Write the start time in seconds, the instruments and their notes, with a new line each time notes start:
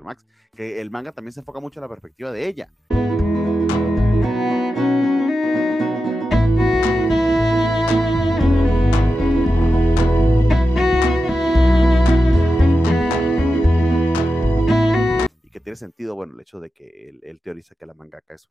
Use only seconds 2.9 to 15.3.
Already playing: cello B3
2.93 upright bass G#2, nylon-string guitar E3 G#3 B3 E4
3.09 nylon-string guitar E3 G#3 B3 E4
3.19 upright bass E2, cello G#3
3.35 nylon-string guitar E3 G#3 B3 E4
3.44 nylon-string guitar E3 G#3 B3 E4
3.60 nylon-string guitar E3 G#3 B3 E4
3.70 nylon-string guitar E2 B2 E3 G#3 B3 E4, cello G#3, clap
3.85 nylon-string guitar E3 G#3 B3 E4
3.96 upright bass A1, nylon-string guitar E3 G#3 B3 E4
4.12 nylon-string guitar E3 G#3 B3 E4
4.22 nylon-string guitar B2 F#3 B3 D#4 F#4, cello B3
4.48 nylon-string guitar F#3 B3 D#4 F#4
4.75 nylon-string guitar B2 F#3 B3 D#4 F#4, cello C#4
5.01 nylon-string guitar F#3 B3 D#4 F#4
5.17 nylon-string guitar B3 D#4 F#4
5.28 cello D#4
5.43 nylon-string guitar B3 D#4 F#4
5.54 nylon-string guitar F#3 B3 D#4 F#4
5.70 nylon-string guitar B3 D#4 F#4
5.79 nylon-string guitar B2 F#3 B3 D#4 F#4
5.94 nylon-string guitar B3 D#4 F#4
6.04 nylon-string guitar F#3 B3 D#4 F#4
6.20 nylon-string guitar B3 D#4 F#4
6.31 upright bass A1, nylon-string guitar A2 E3 A3 B3 E4, cello E4, string section A4 B4 E5 B5
6.57 nylon-string guitar E3 A3 B3 E4, cello F#4
6.73 upright bass B1
6.83 nylon-string guitar A2 E3 A3 B3 E4, clap
7.09 upright bass B1, nylon-string guitar E3 A3 B3 E4, cello E4
7.25 nylon-string guitar A3 B3 E4
7.36 upright bass A1
7.51 nylon-string guitar A3 B3 E4
7.61 nylon-string guitar E3 A3 B3 E4
7.88 nylon-string guitar A2 E3 A3 B3 E4, clap
8.15 upright bass F#1
8.29 nylon-string guitar A3 B3 E4
8.39 upright bass E1, nylon-string guitar E2 B2 E3 G#3 B3 E4, cello C#4, string section G#4 B5
8.65 nylon-string guitar E3 G#3 B3 E4, cello B3
8.83 upright bass G#1
8.92 nylon-string guitar E2 B2 E3 G#3 B3 E4, clap
9.18 upright bass E1, nylon-string guitar E3 G#3 B3, cello C#4
9.22 nylon-string guitar E4
9.35 nylon-string guitar E3 G#3 B3 E4
9.45 upright bass E1, cello B3
9.61 nylon-string guitar E3 G#3 B3 E4
9.71 nylon-string guitar E3 G#3 B3 E4
9.97 nylon-string guitar E2 B2 E3 G#3 B3 E4, clap
10.24 upright bass A1
10.39 nylon-string guitar E3 G#3 B3 E4
10.50 upright bass B1, nylon-string guitar B2 E3 B3 E4 F#4, cello E4, string section F#4
10.76 nylon-string guitar E3 B3 E4 F#4, cello F#4
10.93 upright bass C#2
11.02 nylon-string guitar B2 E3 B3 E4 F#4, clap
11.23 cello F#4
11.28 upright bass C#2, nylon-string guitar E3 B3 E4 F#4, cello E4
11.44 nylon-string guitar B3 E4 F#4
11.55 upright bass B1
11.70 nylon-string guitar B3 E4 F#4
11.81 nylon-string guitar E3 B3 E4 F#4
12.06 nylon-string guitar B2 E3 B3 E4 F#4, clap
12.33 nylon-string guitar E2 B2 E3 G#3 B3 E4, upright bass E2, string section G#4
12.59 upright bass E2, cello C#4
12.84 nylon-string guitar E3 G#3 B3 E4, cello B3, clap
13.01 upright bass C#2
13.10 nylon-string guitar E2 B2 E3 G#3 B3 E4, clap
13.36 upright bass D#2, nylon-string guitar E3 G#3 B3 E4, cello C#4
13.53 nylon-string guitar E3 G#3 B3 E4
13.64 upright bass E2, cello B3
13.79 nylon-string guitar E3 G#3 B3 E4
13.88 nylon-string guitar E3 G#3 B3 E4
14.15 nylon-string guitar E2 B2 E3 G#3 B3 E4, clap
14.42 upright bass G#1
14.57 nylon-string guitar E3 G#3 B3 E4
14.68 upright bass A1, nylon-string guitar A2 E3 A3 B3 E4, cello E4, string section A4 B4
14.93 nylon-string guitar E3 A3 B3 E4, cello F#4
15.10 upright bass B1
15.20 nylon-string guitar A2 E3 A3 B3 E4, clap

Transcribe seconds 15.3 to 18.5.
y que tiene sentido, bueno, el hecho de que él, teoriza que la mangaka es